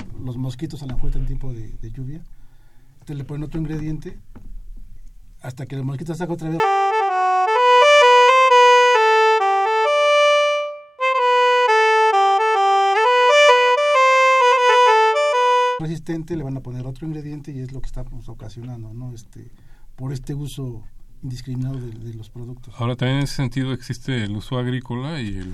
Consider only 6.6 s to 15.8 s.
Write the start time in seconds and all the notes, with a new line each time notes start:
6.65 G4
6.91 A4
7.01 G4
7.10 F#4
7.47 A4
7.57 B4
7.83 D5
8.03 B4
8.30 C5
8.51 B4
8.96 A4
9.40 G4
9.66 A4
9.86 D5
11.01 C5
11.14 C5
11.20 B4
11.68 A4
12.13 G4
12.39 A4
12.56 G4
12.94 A4
13.05 B4
13.31 D5
13.51 B4
13.77 D5
13.96 C5
14.41 B4
14.53 C5
14.58 B4
14.69 A4 B4
14.87 A4
15.15 D5
15.33 B4